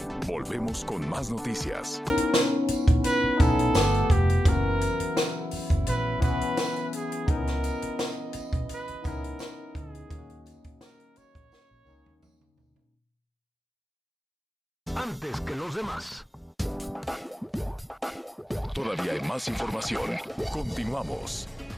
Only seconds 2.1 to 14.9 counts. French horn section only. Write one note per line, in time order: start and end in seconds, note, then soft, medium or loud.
2.10 3.73 E3 medium
2.10 4.43 B3 medium
2.10 3.73 C#4 medium
3.75 4.45 F3 medium
3.75 4.45 A3 medium
3.75 4.45 G4 medium
4.46 10.07 C#3 medium
4.46 7.26 F#3 medium
4.46 10.07 B3 medium
4.46 7.26 E4 medium
7.30 10.08 E3 medium
7.30 12.90 D#5 medium
10.10 12.90 C#3 medium
10.10 12.90 F#3 medium
10.10 12.90 A#3 medium